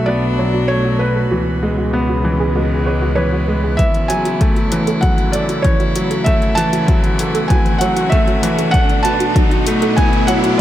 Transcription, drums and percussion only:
3.79 kick medium
3.79 closed hi-hat soft
3.94 closed hi-hat soft
4.10 closed hi-hat medium
4.25 closed hi-hat soft
4.41 kick loud
4.41 closed hi-hat soft
4.56 closed hi-hat soft
4.72 closed hi-hat medium
4.87 closed hi-hat soft
5.03 kick medium
5.03 closed hi-hat soft
5.18 closed hi-hat soft
5.33 closed hi-hat medium
5.49 closed hi-hat soft
5.64 kick medium
5.64 closed hi-hat soft
5.80 closed hi-hat soft
5.96 closed hi-hat medium
6.11 closed hi-hat soft
6.26 kick medium
6.26 closed hi-hat soft
6.42 closed hi-hat soft
6.58 closed hi-hat medium
6.73 closed hi-hat soft
6.88 kick loud
6.88 closed hi-hat soft
7.04 closed hi-hat soft
7.19 closed hi-hat medium
7.35 closed hi-hat soft
7.50 kick loud
7.50 closed hi-hat soft
7.66 closed hi-hat soft
7.81 closed hi-hat medium
7.97 closed hi-hat soft
8.12 kick loud
8.12 closed hi-hat soft
8.28 closed hi-hat soft
8.43 closed hi-hat medium
8.59 closed hi-hat soft
8.74 kick loud
8.74 closed hi-hat soft
8.89 closed hi-hat soft
9.05 closed hi-hat medium
9.20 closed hi-hat soft
9.36 kick loud
9.36 closed hi-hat soft
9.51 closed hi-hat soft
9.67 closed hi-hat medium
9.82 closed hi-hat soft
9.98 kick loud
9.98 closed hi-hat soft
10.13 closed hi-hat soft
10.28 closed hi-hat medium
10.44 closed hi-hat soft

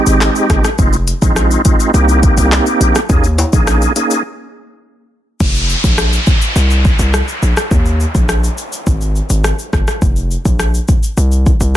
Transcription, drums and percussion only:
0.06 maracas medium
0.06 shaker medium
0.21 cross-stick loud
0.21 clap loud
0.21 maracas medium
0.21 shaker medium
0.35 maracas medium
0.35 shaker medium
0.50 kick medium
0.50 cross-stick loud
0.50 closed hi-hat medium
0.50 shaker soft
0.64 cross-stick medium
0.64 maracas medium
0.64 shaker medium
0.78 kick loud
0.78 maracas medium
0.78 shaker medium
0.93 maracas medium
0.93 shaker soft
1.07 closed hi-hat medium
1.07 maracas medium
1.07 shaker medium
1.22 kick medium
1.22 maracas medium
1.22 shaker medium
1.36 cross-stick medium
1.36 shaker medium
1.36 maracas medium
1.51 maracas medium
1.51 shaker medium
1.65 kick medium
1.65 closed hi-hat medium
1.65 shaker medium
1.65 maracas medium
1.80 shaker medium
1.80 maracas medium
1.94 shaker medium
1.94 maracas medium
2.09 shaker medium
2.09 maracas soft
2.23 kick medium
2.23 closed hi-hat medium
2.23 maracas soft
2.23 shaker soft
2.37 maracas medium
2.37 shaker medium
2.52 cross-stick medium
2.52 clap loud
2.52 maracas medium
2.52 shaker medium
2.66 maracas medium
2.66 shaker medium
2.81 closed hi-hat medium
2.81 shaker soft
2.95 cross-stick medium
2.95 maracas medium
2.95 shaker medium
3.09 kick loud
3.09 maracas medium
3.09 shaker medium
3.24 maracas medium
3.24 shaker soft
3.38 closed hi-hat medium
3.38 high timbale medium
3.38 maracas medium
3.38 shaker medium
3.53 kick loud
3.53 maracas medium
3.53 shaker medium
3.67 cross-stick medium
3.67 maracas medium
3.67 shaker medium
3.81 maracas medium
3.81 shaker medium
3.96 closed hi-hat medium
3.96 maracas medium
3.96 shaker medium
4.11 maracas medium
4.11 shaker medium
5.40 kick loud
5.40 crash medium
5.40 shaker medium
5.55 shaker soft
5.69 shaker medium
5.84 kick medium
5.84 shaker medium
5.98 cross-stick medium
5.98 shaker medium
6.13 shaker medium
6.27 kick medium
6.27 shaker medium
6.42 shaker medium
6.56 shaker medium
6.70 shaker soft
6.85 kick loud
6.85 shaker soft
6.99 shaker medium
7.14 cross-stick medium
7.14 shaker medium
7.28 shaker medium
7.42 shaker soft
7.57 cross-stick medium
7.57 shaker medium
7.71 kick loud
7.71 shaker medium
7.86 shaker soft
8.00 shaker medium
8.15 kick medium
8.15 shaker medium
8.29 cross-stick medium
8.29 shaker medium
8.44 shaker medium
8.58 shaker medium
8.72 shaker medium
8.87 kick medium
8.87 shaker medium
9.01 shaker soft
9.16 shaker soft
9.30 shaker medium
9.44 cross-stick medium
9.44 shaker medium
9.59 shaker medium
9.73 kick loud
9.73 cross-stick medium
9.73 shaker soft
9.87 cross-stick medium
9.87 shaker medium
10.02 kick loud
10.02 shaker medium
10.16 shaker soft
10.31 shaker medium
10.45 kick medium
10.45 shaker medium
10.59 cross-stick medium
10.59 shaker medium
10.74 shaker medium
10.88 kick medium
10.88 shaker medium
11.03 shaker medium
11.17 shaker medium
11.32 shaker soft
11.46 kick medium
11.46 shaker soft
11.60 shaker medium

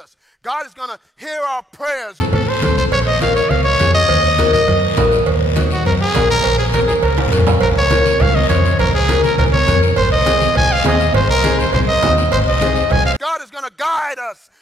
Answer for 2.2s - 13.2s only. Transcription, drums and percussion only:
2.33 cowbell medium
2.33 high conga medium
2.33 long guiro medium
2.62 cowbell medium
2.62 high conga medium
2.62 low conga medium
2.62 short guiro medium
2.77 short guiro medium
2.92 cowbell loud
2.92 long guiro medium
3.21 cowbell medium
3.21 high conga medium
3.21 short guiro medium
3.36 short guiro medium
3.51 cowbell medium
3.51 high conga medium
3.51 long guiro medium
3.79 cowbell medium
3.79 high conga medium
3.79 short guiro medium
3.94 short guiro medium
4.09 cowbell loud
4.09 long guiro medium
4.38 cowbell medium
4.38 high conga medium
4.38 short guiro medium
4.53 low conga medium
4.53 short guiro medium
4.68 cowbell medium
4.68 high conga medium
4.68 long guiro medium
4.97 cowbell medium
4.97 high conga medium
4.97 low conga medium
4.97 low timbale medium
4.97 short guiro medium
5.12 short guiro medium
5.26 cowbell loud
5.26 long guiro medium
5.56 cowbell medium
5.56 high conga medium
5.56 short guiro medium
5.71 short guiro medium
5.85 cowbell medium
5.85 high conga medium
5.85 long guiro medium
6.15 cowbell medium
6.15 high conga medium
6.15 low timbale medium
6.15 short guiro medium
6.30 short guiro medium
6.44 cowbell loud
6.44 long guiro medium
6.74 cowbell medium
6.74 high conga medium
6.74 short guiro medium
6.88 low conga medium
6.88 short guiro medium
7.03 cowbell medium
7.03 long guiro medium
7.18 high conga medium
7.18 high timbale medium
7.28 low conga medium
7.32 cowbell medium
7.32 short guiro medium
7.37 low conga medium
7.47 low conga medium
7.47 low timbale loud
7.47 short guiro medium
7.61 cowbell loud
7.61 high conga soft
7.61 long guiro medium
7.91 cowbell medium
7.91 high conga medium
7.91 short guiro medium
8.06 high conga medium
8.06 short guiro medium
8.20 cowbell medium
8.20 high conga soft
8.20 low conga medium
8.20 long guiro medium
8.36 high conga medium
8.50 cowbell medium
8.50 high conga medium
8.50 short guiro medium
8.65 short guiro medium
8.79 cowbell loud
8.79 high conga soft
8.79 low conga medium
8.79 long guiro medium
9.09 cowbell medium
9.09 high conga medium
9.09 short guiro medium
9.24 high conga medium
9.24 short guiro medium
9.38 cowbell medium
9.38 high conga soft
9.38 low conga medium
9.38 long guiro medium
9.54 high conga medium
9.68 cowbell medium
9.68 high conga medium
9.68 low conga medium
9.68 short guiro medium
9.83 short guiro medium
9.96 cowbell loud
9.96 high conga soft
9.96 long guiro medium
10.26 cowbell medium
10.26 high conga medium
10.26 short guiro medium
10.41 high conga medium
10.41 short guiro medium
10.55 cowbell medium
10.55 high conga soft
10.55 low conga medium
10.55 long guiro medium
10.84 cowbell medium
10.84 high conga medium
10.84 low timbale medium
10.84 short guiro medium
11.00 short guiro medium
11.14 cowbell loud
11.14 high conga soft
11.14 low conga medium
11.14 long guiro medium
11.44 cowbell medium
11.44 high conga medium
11.44 short guiro medium
11.59 short guiro medium
11.73 cowbell medium
11.73 high conga soft
11.73 low conga medium
11.73 long guiro medium
12.03 cowbell medium
12.03 high conga medium
12.03 low conga medium
12.03 low timbale medium
12.03 short guiro medium
12.18 short guiro medium
12.32 cowbell loud
12.32 high conga soft
12.32 long guiro medium
12.61 cowbell medium
12.61 high conga medium
12.61 short guiro medium
12.76 short guiro medium
12.90 cowbell medium
12.90 high conga soft
12.90 low conga medium
12.90 long guiro medium

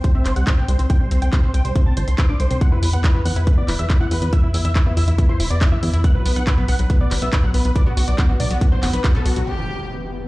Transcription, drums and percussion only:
0.04 kick loud
0.04 closed hi-hat medium
0.26 clap medium
0.26 closed hi-hat medium
0.36 closed hi-hat medium
0.47 kick loud
0.47 clap loud
0.47 closed hi-hat medium
0.68 closed hi-hat medium
0.79 closed hi-hat medium
0.90 kick loud
0.90 closed hi-hat medium
1.11 closed hi-hat medium
1.22 closed hi-hat medium
1.33 kick loud
1.33 clap loud
1.33 closed hi-hat medium
1.54 closed hi-hat medium
1.65 closed hi-hat medium
1.76 kick loud
1.76 closed hi-hat medium
1.97 closed hi-hat medium
2.08 closed hi-hat medium
2.18 kick loud
2.18 clap loud
2.18 closed hi-hat medium
2.40 closed hi-hat medium
2.51 closed hi-hat medium
2.61 kick loud
2.61 closed hi-hat medium
2.83 open hi-hat loud
2.93 closed hi-hat medium
3.04 kick loud
3.04 clap loud
3.04 closed hi-hat medium
3.26 open hi-hat loud
3.36 closed hi-hat medium
3.47 kick loud
3.47 closed hi-hat medium
3.68 clap medium
3.68 open hi-hat medium
3.79 closed hi-hat medium
3.90 kick loud
3.90 clap loud
3.90 closed hi-hat medium
4.11 open hi-hat loud
4.22 closed hi-hat medium
4.33 kick loud
4.33 closed hi-hat medium
4.54 open hi-hat loud
4.65 closed hi-hat medium
4.76 kick loud
4.76 clap loud
4.76 closed hi-hat medium
4.97 open hi-hat loud
5.08 closed hi-hat medium
5.18 kick loud
5.18 closed hi-hat medium
5.40 open hi-hat medium
5.61 kick loud
5.61 clap loud
5.61 closed hi-hat medium
5.83 open hi-hat medium
5.94 closed hi-hat medium
6.04 kick loud
6.04 closed hi-hat medium
6.26 open hi-hat loud
6.36 closed hi-hat medium
6.47 kick loud
6.47 clap loud
6.47 closed hi-hat medium
6.68 open hi-hat loud
6.79 closed hi-hat medium
6.90 kick loud
6.90 closed hi-hat medium
7.11 clap medium
7.11 open hi-hat loud
7.22 closed hi-hat medium
7.33 kick loud
7.33 clap loud
7.33 closed hi-hat medium
7.54 open hi-hat loud
7.65 closed hi-hat medium
7.76 kick loud
7.76 closed hi-hat medium
7.97 open hi-hat loud
8.08 closed hi-hat medium
8.18 kick loud
8.18 clap loud
8.18 closed hi-hat medium
8.40 open hi-hat loud
8.51 closed hi-hat medium
8.61 kick loud
8.61 closed hi-hat medium
8.83 clap medium
8.83 open hi-hat medium
8.93 closed hi-hat medium
9.04 kick loud
9.04 clap loud
9.04 closed hi-hat medium
9.26 open hi-hat loud
9.36 closed hi-hat medium

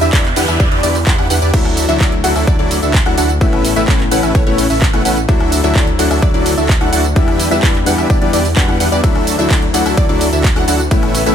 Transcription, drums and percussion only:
0.01 closed hi-hat soft
0.01 tambourine soft
0.13 kick loud
0.13 clap loud
0.13 closed hi-hat medium
0.13 tambourine soft
0.25 clap soft
0.25 closed hi-hat soft
0.36 open hi-hat loud
0.36 tambourine medium
0.48 closed hi-hat soft
0.48 tambourine soft
0.48 high woodblock medium
0.60 kick loud
0.60 closed hi-hat medium
0.60 tambourine soft
0.72 closed hi-hat soft
0.83 open hi-hat loud
0.83 tambourine medium
0.95 open hi-hat medium
0.95 tambourine soft
1.07 kick loud
1.07 clap loud
1.07 closed hi-hat medium
1.07 tambourine soft
1.19 closed hi-hat soft
1.19 high woodblock medium
1.30 open hi-hat loud
1.30 tambourine medium
1.42 closed hi-hat soft
1.42 tambourine soft
1.54 kick loud
1.54 closed hi-hat medium
1.54 tambourine soft
1.54 crash medium
1.65 closed hi-hat soft
1.65 high woodblock medium
1.77 open hi-hat loud
1.77 tambourine medium
1.89 closed hi-hat soft
1.89 tambourine soft
2.00 kick loud
2.00 clap loud
2.00 closed hi-hat medium
2.00 tambourine soft
2.12 closed hi-hat soft
2.24 open hi-hat loud
2.24 tambourine medium
2.36 open hi-hat medium
2.36 tambourine soft
2.36 high woodblock medium
2.47 kick loud
2.47 closed hi-hat medium
2.47 tambourine soft
2.59 closed hi-hat soft
2.71 open hi-hat loud
2.71 tambourine medium
2.83 closed hi-hat soft
2.83 tambourine soft
2.94 kick loud
2.94 clap loud
2.94 closed hi-hat medium
2.94 tambourine soft
3.06 closed hi-hat soft
3.06 high woodblock medium
3.18 open hi-hat loud
3.18 tambourine medium
3.29 closed hi-hat soft
3.29 tambourine soft
3.41 kick loud
3.41 closed hi-hat medium
3.41 tambourine soft
3.53 closed hi-hat soft
3.53 high woodblock medium
3.65 open hi-hat loud
3.65 tambourine medium
3.76 closed hi-hat soft
3.76 tambourine soft
3.88 kick loud
3.88 clap loud
3.88 closed hi-hat medium
3.88 tambourine soft
4.00 clap soft
4.00 closed hi-hat soft
4.11 open hi-hat loud
4.11 tambourine medium
4.23 closed hi-hat soft
4.23 tambourine soft
4.23 high woodblock medium
4.35 kick loud
4.35 closed hi-hat medium
4.35 tambourine soft
4.47 closed hi-hat soft
4.58 open hi-hat loud
4.58 tambourine medium
4.70 open hi-hat medium
4.70 tambourine soft
4.82 kick loud
4.82 clap loud
4.82 closed hi-hat medium
4.82 tambourine soft
4.93 closed hi-hat soft
4.93 high woodblock medium
5.05 open hi-hat loud
5.05 tambourine medium
5.17 closed hi-hat soft
5.17 tambourine soft
5.29 kick loud
5.29 closed hi-hat medium
5.29 tambourine soft
5.40 closed hi-hat soft
5.40 high woodblock medium
5.52 open hi-hat loud
5.52 tambourine medium
5.64 closed hi-hat soft
5.64 tambourine soft
5.76 kick loud
5.76 clap loud
5.76 closed hi-hat medium
5.76 tambourine soft
5.87 closed hi-hat soft
5.99 open hi-hat loud
5.99 tambourine medium
6.11 open hi-hat medium
6.11 tambourine soft
6.11 high woodblock medium
6.22 kick loud
6.22 closed hi-hat medium
6.22 tambourine soft
6.34 closed hi-hat soft
6.46 open hi-hat loud
6.46 tambourine medium
6.58 closed hi-hat soft
6.58 tambourine soft
6.69 kick loud
6.69 clap loud
6.69 closed hi-hat medium
6.69 tambourine soft
6.81 closed hi-hat soft
6.81 high woodblock medium
6.93 open hi-hat loud
6.93 tambourine medium
7.04 closed hi-hat soft
7.04 tambourine soft
7.16 kick loud
7.16 closed hi-hat medium
7.16 tambourine soft
7.28 closed hi-hat soft
7.28 high woodblock medium
7.40 open hi-hat loud
7.40 tambourine medium
7.51 closed hi-hat soft
7.51 tambourine soft
7.63 kick loud
7.63 clap loud
7.63 closed hi-hat medium
7.63 tambourine soft
7.75 clap soft
7.75 closed hi-hat soft
7.86 open hi-hat loud
7.86 tambourine medium
7.98 closed hi-hat soft
7.98 tambourine soft
7.98 high woodblock medium
8.10 kick loud
8.10 closed hi-hat medium
8.10 tambourine soft
8.22 closed hi-hat soft
8.33 open hi-hat loud
8.33 tambourine medium
8.45 open hi-hat medium
8.45 tambourine soft
8.57 kick loud
8.57 clap loud
8.57 closed hi-hat medium
8.57 tambourine soft
8.68 closed hi-hat soft
8.68 high woodblock medium
8.80 open hi-hat loud
8.80 tambourine medium
8.92 tambourine soft
9.04 kick loud
9.04 closed hi-hat medium
9.04 ride medium
9.04 tambourine soft
9.15 closed hi-hat soft
9.15 high woodblock medium
9.27 open hi-hat loud
9.27 tambourine medium
9.39 closed hi-hat soft
9.39 tambourine soft
9.51 kick loud
9.51 clap loud
9.51 closed hi-hat medium
9.51 ride medium
9.51 tambourine soft
9.62 closed hi-hat soft
9.74 open hi-hat loud
9.74 tambourine medium
9.86 open hi-hat medium
9.86 tambourine soft
9.86 high woodblock medium
9.97 kick loud
9.97 closed hi-hat medium
9.97 ride medium
9.97 tambourine soft
10.09 closed hi-hat soft
10.21 open hi-hat loud
10.21 tambourine medium
10.33 closed hi-hat soft
10.33 tambourine soft
10.44 kick loud
10.44 clap loud
10.44 closed hi-hat medium
10.44 ride medium
10.44 tambourine soft
10.56 closed hi-hat soft
10.56 high woodblock medium
10.68 open hi-hat loud
10.68 tambourine medium
10.79 closed hi-hat soft
10.79 tambourine soft
10.91 kick loud
10.91 closed hi-hat medium
10.91 ride medium
10.91 tambourine soft
11.03 closed hi-hat soft
11.03 high woodblock medium
11.15 open hi-hat loud
11.15 tambourine medium
11.26 closed hi-hat soft
11.26 tambourine soft

